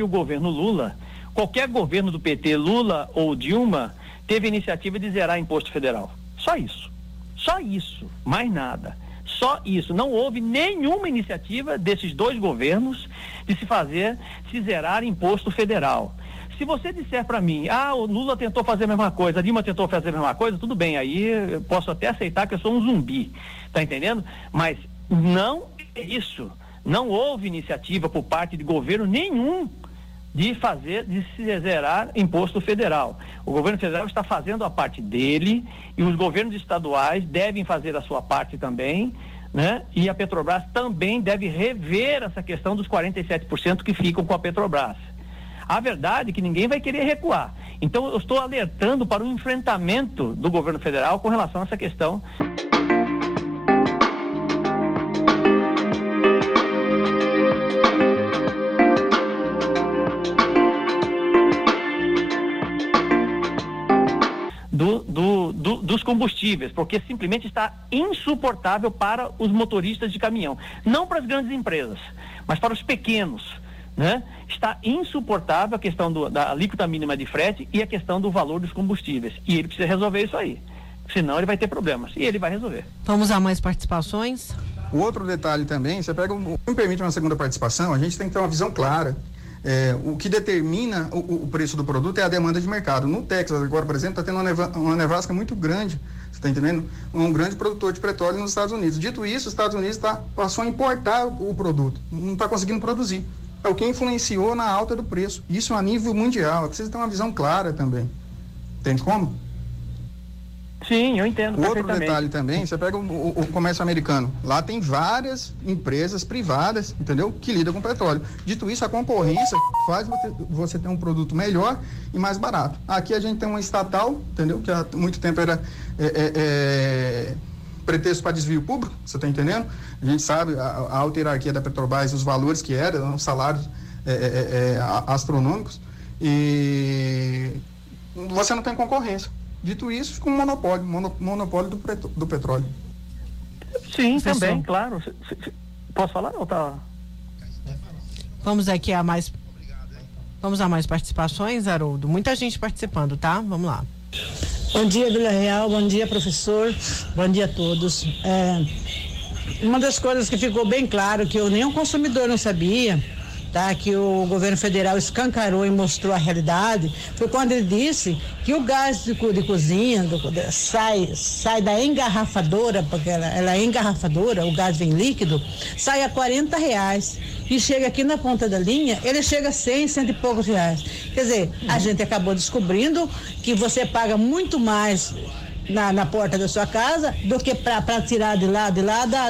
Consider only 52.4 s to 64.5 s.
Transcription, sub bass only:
52.41 A#1
52.73 A#1
53.37 G#1
54.32 G#1
55.28 G#1
56.88 G#1
57.52 G#1
58.16 G#2
58.33 G#1
59.43 A#1
60.39 A#1
61.98 A#1
62.62 A#1
62.94 A#1
63.58 G#1

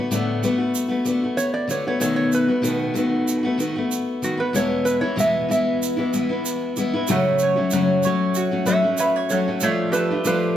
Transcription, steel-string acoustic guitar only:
Already playing: B3 F#4
0.00 A3
0.11 A2 D3 A3 B3 F#4
0.43 D3 A3 B3 F#4
0.58 A3 B3 F#4
0.88 A3 B3 F#4
1.05 D3 A3 B3 F#4
1.23 A3 B3 F#4
1.68 D3 A3 B3 F#4
1.87 A3 B3 F#4
2.00 B2 D#3 A3 B3 F#4
2.48 A3 B3 F#4
2.62 B2 D#3 A3 B3 F#4
2.94 D#3 A3 B3 F#4
3.43 A3 B3 F#4
3.58 D#3 A3 B3 F#4
3.76 A3 B3 F#4
4.22 D#3 A3 B3 F#4
4.37 A3 B3 F#4
4.53 E2 B2 E3 G#3 B3 E4
5.01 E3 G#3 B3 E4
5.16 E2 B2 E3 G#3 B3 E4
5.49 E3 G#3 B3 E4
5.97 E3 G#3 B3 E4
6.13 E3 G#3 B3 E4
6.29 E3 G#3 B3 E4
6.77 E3 G#3 B3 E4
6.93 E3 G#3 B3 E4
7.08 F#2 C#3 F#3 A3 C#4 F#4
7.56 F#3 A3 C#4 F#4
7.72 F#2 C#3 F#3 A3 C#4 F#4
8.05 F#3 A3 C#4 F#4
8.51 F#3 A3 C#4 F#4
8.65 F#3 A3 C#4 F#4
8.83 F#3 A3 C#4 F#4
9.30 F#3 A3 C#4 F#4
9.48 F#3 A3 C#4 F#4
9.61 F3 A3 D4 F4
10.10 A3 D4 F4
10.25 F3 A3 D4 F4

